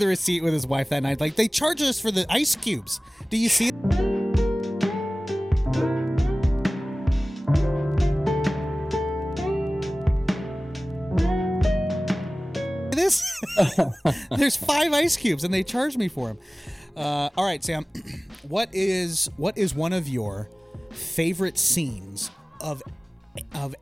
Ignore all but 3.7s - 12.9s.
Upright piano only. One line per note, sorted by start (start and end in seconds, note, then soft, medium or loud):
3.70 3.83 A#2 medium
3.70 3.85 A#3 medium
3.70 3.87 D4 medium
3.70 3.90 F4 medium
3.84 5.65 G3 medium
3.89 5.68 D4 medium
3.94 5.70 F4 medium
3.99 5.73 A#3 medium
5.66 7.47 C3 medium
5.71 7.50 C4 medium
5.76 7.52 E4 medium
5.81 7.55 A#4 medium
7.48 11.10 D3 medium
7.48 11.12 D4 medium
7.54 11.13 E4 medium
7.54 11.15 F4 medium
7.60 11.17 G4 medium
7.60 11.18 C5 medium
11.11 12.92 F#3 medium
11.16 12.92 E4 medium
11.21 12.92 A#4 medium